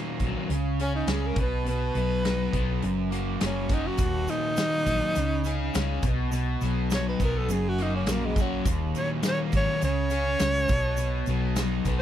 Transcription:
Already playing: distorted electric guitar D#2 F#3 A#3, overdriven electric guitar D#2 A#2 D#3
0.19 fingered electric bass A#1, distorted electric guitar F#3, kick, closed hi-hat
0.24 overdriven electric guitar F#3
0.49 fingered electric bass C#2, distorted electric guitar C#3, overdriven electric guitar C#3, closed hi-hat
0.79 distorted electric guitar C#4, tenor saxophone C#4, overdriven electric guitar G#4, closed hi-hat
0.95 tenor saxophone D#4
1.07 fingered electric bass C#2, distorted electric guitar G#3, overdriven electric guitar C#4, snare, closed hi-hat
1.12 tenor saxophone G#4
1.27 tenor saxophone A#4
1.36 fingered electric bass B1, distorted electric guitar B2, kick, closed hi-hat
1.40 overdriven electric guitar B2, tenor saxophone B4
1.65 distorted electric guitar B2, overdriven electric guitar B2, tenor saxophone B4, closed hi-hat
1.94 fingered electric bass B1, overdriven electric guitar F#3, distorted electric guitar B3, closed hi-hat
2.23 overdriven electric guitar F#3, distorted electric guitar D#4, snare, closed hi-hat
2.53 fingered electric bass B1, distorted electric guitar B3, overdriven electric guitar B3, kick, closed hi-hat
2.80 fingered electric bass F#1, distorted electric guitar F#2, overdriven electric guitar F#2, closed hi-hat
3.10 distorted electric guitar A#3, overdriven electric guitar F#4, closed hi-hat
3.40 fingered electric bass F#1, distorted electric guitar F#3, overdriven electric guitar A#3, snare, closed hi-hat
3.45 tenor saxophone C#4
3.69 distorted electric guitar C#4, overdriven electric guitar F#4, kick, snare, closed hi-hat
3.74 tenor saxophone D#4
3.87 tenor saxophone F#4
3.97 fingered electric bass D#1, distorted electric guitar D#2, overdriven electric guitar D#2, kick, closed hi-hat, shaker
4.28 overdriven electric guitar A#2, distorted electric guitar F#3, tenor saxophone D#4, closed hi-hat, shaker
4.57 overdriven electric guitar D#3, distorted electric guitar A#3, snare, closed hi-hat, shaker
4.86 fingered electric bass A#1, distorted electric guitar F#3, overdriven electric guitar F#3, kick, closed hi-hat, shaker
5.15 fingered electric bass C#2, distorted electric guitar C#3, overdriven electric guitar C#3, closed hi-hat, shaker
5.44 distorted electric guitar C#4, overdriven electric guitar G#4, closed hi-hat, shaker
5.74 fingered electric bass C#2, distorted electric guitar G#3, overdriven electric guitar C#4, snare, closed hi-hat, shaker
6.03 fingered electric bass B1, distorted electric guitar B2, overdriven electric guitar B2, kick, closed hi-hat, shaker
6.32 distorted electric guitar B2, overdriven electric guitar B2, closed hi-hat, shaker
6.61 fingered electric bass B1, overdriven electric guitar F#3, distorted electric guitar B3, closed hi-hat, shaker
6.90 overdriven electric guitar F#3, distorted electric guitar D#4, tenor saxophone C#5, snare, closed hi-hat, shaker
7.09 tenor saxophone B4
7.19 fingered electric bass B1, distorted electric guitar B3, overdriven electric guitar B3, kick, closed hi-hat, shaker
7.24 tenor saxophone A#4
7.38 tenor saxophone A4
7.48 fingered electric bass F#1, distorted electric guitar F#2, overdriven electric guitar F#2, tenor saxophone G#4, closed hi-hat, shaker
7.69 tenor saxophone F#4
7.78 distorted electric guitar A#3, overdriven electric guitar F#4, closed hi-hat
7.83 tenor saxophone D#4
7.96 tenor saxophone C#4
8.06 fingered electric bass A#1, distorted electric guitar F#3, overdriven electric guitar A#3, snare, closed hi-hat, shaker
8.11 tenor saxophone A#3
8.26 tenor saxophone G#3
8.36 distorted electric guitar C#4, overdriven electric guitar F#4, kick, closed hi-hat, shaker
8.41 tenor saxophone F#3
8.65 fingered electric bass D#1, distorted electric guitar D#2, overdriven electric guitar D#2, kick, closed hi-hat, shaker
8.95 overdriven electric guitar A#2, distorted electric guitar F#3, tenor saxophone C#5, closed hi-hat, shaker
9.22 overdriven electric guitar D#3, distorted electric guitar A#3, snare, closed hi-hat, shaker
9.28 tenor saxophone C#5
9.52 fingered electric bass G#1, distorted electric guitar F#3, overdriven electric guitar F#3, tenor saxophone C#5, kick, closed hi-hat, shaker
9.81 fingered electric bass C#2, distorted electric guitar C#3, overdriven electric guitar C#3, tenor saxophone C#5, closed hi-hat, shaker
10.10 distorted electric guitar C#4, overdriven electric guitar G#4, closed hi-hat, shaker
10.39 fingered electric bass C#2, distorted electric guitar G#3, overdriven electric guitar C#4, snare, closed hi-hat, shaker
10.68 fingered electric bass B1, overdriven electric guitar B2, distorted electric guitar B2, kick, closed hi-hat, shaker
10.97 overdriven electric guitar B2, distorted electric guitar B2, closed hi-hat, shaker
11.26 fingered electric bass B1, overdriven electric guitar F#3, distorted electric guitar B3, closed hi-hat, shaker
11.56 overdriven electric guitar F#3, distorted electric guitar D#4, snare, closed hi-hat, shaker
11.85 fingered electric bass B1, distorted electric guitar B3, overdriven electric guitar B3, kick, closed hi-hat, shaker

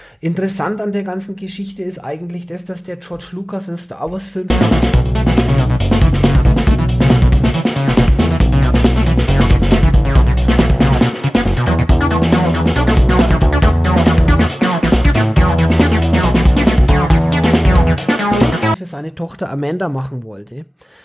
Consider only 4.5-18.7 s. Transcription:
4.50 acid bass F#3, closed hi-hat
4.61 analog synth bass A2, acid bass E3, snare, closed hi-hat
4.71 analog synth bass B1, acid bass E3, snare, closed hi-hat
4.82 snare, closed hi-hat
4.93 analog synth bass B1, acid bass B2, kick, closed hi-hat
5.05 closed hi-hat
5.15 acid bass A3, closed hi-hat
5.26 acid bass E3, snare
5.37 snare, closed hi-hat
5.48 acid bass C#3, snare
5.58 acid bass B2, closed hi-hat
5.70 acid bass B2
5.80 analog synth bass F#1, closed hi-hat
5.91 acid bass A3, snare
6.01 acid bass E3, kick, closed hi-hat
6.13 snare
6.23 acid bass C#3, snare, closed hi-hat
6.35 acid bass B2, kick
6.45 analog synth bass A1, acid bass B2, kick, closed hi-hat
6.56 snare
6.67 analog synth bass B1, acid bass A3, kick, closed hi-hat
6.78 acid bass E3
6.89 closed hi-hat
7.00 acid bass C#3, snare
7.10 acid bass B2, snare, closed hi-hat
7.22 acid bass B2, kick
7.32 kick, closed hi-hat
7.44 acid bass A3, snare
7.54 acid bass E3, closed hi-hat
7.65 snare
7.76 acid bass C#3, closed hi-hat
7.87 analog synth bass F#1, acid bass B2, snare
7.97 analog synth bass F#1, acid bass B2, snare, closed hi-hat
8.08 kick
8.19 analog synth bass E2, acid bass A3, snare, closed hi-hat
8.31 acid bass E3
8.40 analog synth bass B1, kick, closed hi-hat
8.52 acid bass C#3, closed hi-hat
8.62 acid bass B2, closed hi-hat
8.74 acid bass B2, snare
8.84 snare, closed hi-hat
8.96 acid bass A3, snare
9.06 acid bass E3, closed hi-hat
9.17 snare
9.28 analog synth bass F#1, acid bass C#3, closed hi-hat
9.39 acid bass B2, snare
9.50 acid bass B2, kick, closed hi-hat
9.62 snare
9.71 acid bass A3, snare, closed hi-hat
9.83 acid bass E3, kick
9.94 analog synth bass A1, kick, closed hi-hat
10.05 acid bass C#3
10.15 analog synth bass B1, acid bass B2, kick, closed hi-hat
10.26 acid bass B2
10.37 closed hi-hat
10.48 acid bass A3, snare
10.58 acid bass E3, snare, closed hi-hat
10.70 kick
10.80 acid bass C#3, snare, closed hi-hat
10.92 acid bass B2, snare
11.01 acid bass B2, snare, closed hi-hat
11.13 snare
11.24 acid bass C#3, closed hi-hat
11.35 analog synth bass F#1, acid bass B3, snare, closed hi-hat
11.45 analog synth bass F#1, snare
11.57 acid bass B2, closed hi-hat
11.66 analog synth bass E2, acid bass F#3, closed hi-hat
11.79 acid bass B2
11.89 analog synth bass E2, kick, closed hi-hat
12.01 acid bass D4, closed hi-hat
12.10 acid bass A3, closed hi-hat
12.22 snare
12.32 acid bass F#3, snare, closed hi-hat
12.44 acid bass E3, snare
12.54 acid bass E3, closed hi-hat
12.66 snare
12.76 analog synth bass B1, acid bass D4, closed hi-hat
12.87 acid bass A3, snare
12.97 kick, closed hi-hat
13.09 acid bass F#3, snare
13.19 acid bass E3, snare, closed hi-hat
13.31 acid bass E3, kick
13.41 analog synth bass D2, kick, closed hi-hat
13.52 acid bass D4
13.62 analog synth bass E2, acid bass A3, kick, closed hi-hat
13.84 acid bass F#3, closed hi-hat
13.96 acid bass E3, snare
14.06 acid bass E3, snare, closed hi-hat
14.18 kick
14.28 acid bass D4, kick, closed hi-hat
14.39 acid bass A3, snare
14.50 closed hi-hat
14.61 acid bass F#3, snare
14.71 acid bass E3, closed hi-hat
14.83 analog synth bass B1, acid bass E3, snare
14.92 analog synth bass B1, snare, closed hi-hat
15.05 acid bass D4, kick
15.15 analog synth bass A2, acid bass A3, snare, closed hi-hat
15.36 analog synth bass E2, acid bass F#3, kick, closed hi-hat
15.48 acid bass E3, closed hi-hat
15.58 acid bass E3, closed hi-hat
15.70 snare
15.79 acid bass D4, snare, closed hi-hat
15.91 acid bass A3, snare
16.02 closed hi-hat
16.13 acid bass F#3, snare
16.23 analog synth bass B1, acid bass E3, closed hi-hat
16.34 acid bass E3, snare
16.45 kick, closed hi-hat
16.56 acid bass D4, snare
16.67 acid bass A3, snare, closed hi-hat
16.78 kick
16.88 analog synth bass D2, acid bass F#3, kick, closed hi-hat
17.00 acid bass E3
17.10 analog synth bass E2, acid bass E3, kick, closed hi-hat
17.32 acid bass D4, closed hi-hat
17.43 acid bass A3, snare
17.53 snare, closed hi-hat
17.65 acid bass F#3, kick
17.75 acid bass E3, kick, closed hi-hat
17.87 acid bass E3
17.98 closed hi-hat
18.09 acid bass D4, snare
18.19 acid bass G#3, closed hi-hat
18.31 analog synth bass B1, snare
18.40 analog synth bass B1, acid bass E4, snare, closed hi-hat
18.52 acid bass E3, snare
18.62 analog synth bass A2, acid bass E4, closed hi-hat

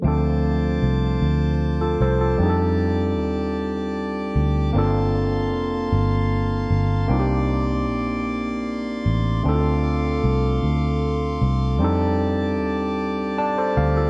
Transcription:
0.02 fingered electric bass D2, tine electric piano F3 A3 C4, pipe organ F4 C5 A5 D6
0.07 tine electric piano D4 A4
0.82 fingered electric bass C2
1.21 fingered electric bass D2
1.81 tine electric piano F4 A4
2.00 fingered electric bass C2, tine electric piano A4 C5
2.21 tine electric piano F4 A4
2.38 fingered electric bass F2, tine electric piano G3 C4 D4 D#4, pipe organ G4 D5
2.43 tine electric piano G#4
2.50 tine electric piano A4
3.18 fingered electric bass D#2
4.36 fingered electric bass D2
4.73 fingered electric bass G1, tine electric piano A#3 C4 D4, pipe organ A#3 F5 C6
4.77 tine electric piano F4 A4
5.53 fingered electric bass F1
5.92 fingered electric bass G1
6.70 fingered electric bass G1
7.08 fingered electric bass C2, tine electric piano A#3 C4 D4 D#4, pipe organ D5 D6
7.13 tine electric piano F4
7.20 tine electric piano G4
7.88 fingered electric bass A#1
9.06 fingered electric bass A1
9.43 fingered electric bass D2, tine electric piano A3 C4 D4, pipe organ A4 F5 D6
9.47 tine electric piano D#4 A4
9.54 tine electric piano F4
10.24 fingered electric bass C2
10.63 fingered electric bass D2
11.41 fingered electric bass C2
11.79 fingered electric bass F2, tine electric piano G3 C4 D4 D#4, pipe organ G4 D5 A5
11.84 tine electric piano A4
12.59 fingered electric bass D#2
13.38 tine electric piano D5 A5
13.58 tine electric piano A4 C5
13.77 fingered electric bass D2, tine electric piano F5
13.97 tine electric piano F4 A4

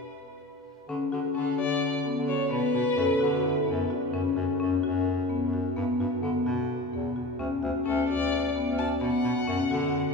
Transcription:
Already playing: violin B4
0.89 bass clarinet D3, marimba C#4
1.12 bass clarinet D3, marimba F#4
1.34 bass clarinet D3, marimba C#4, violin A4
1.58 bass clarinet D3, marimba F#4, violin D5
2.05 marimba B3
2.16 bass clarinet D3
2.27 marimba F#4, violin C#5
2.51 bass clarinet B2, marimba B3, violin B4
2.74 bass clarinet B2, marimba F#4
2.97 bass clarinet F#2, marimba C#4, french horn A4
3.21 bass clarinet D3, marimba F#4
3.33 french horn F#4
3.44 french horn E4
3.67 bass clarinet F#2, marimba B3
3.90 french horn D4, marimba F#4
4.07 french horn C4
4.13 bass clarinet F#2, french horn C#4, marimba C#4
4.36 bass clarinet F#2, marimba F#4
4.60 bass clarinet F#2, marimba C#4
4.83 bass clarinet F#2, marimba F#4
5.29 marimba B3
5.41 bass clarinet F#2
5.53 marimba F#4
5.76 bass clarinet G2, marimba B3
5.99 bass clarinet G2, marimba F#4
6.22 bass clarinet D3, marimba B3
6.45 bass clarinet B2, marimba F#4
6.92 bass clarinet E2, marimba B3
7.16 marimba F#4
7.39 bass clarinet D2, marimba C#4
7.63 bass clarinet D2, marimba F#4
7.85 bass clarinet D2, marimba C#4, violin A4
8.08 bass clarinet D2, marimba F#4, violin D5
8.56 marimba B3
8.66 bass clarinet D2
8.78 marimba F#4, violin A5
9.01 bass clarinet B2, marimba B3, violin F#5
9.24 bass clarinet B2, marimba F#4
9.47 bass clarinet F#2, marimba C#4
9.71 bass clarinet D3, marimba F#4

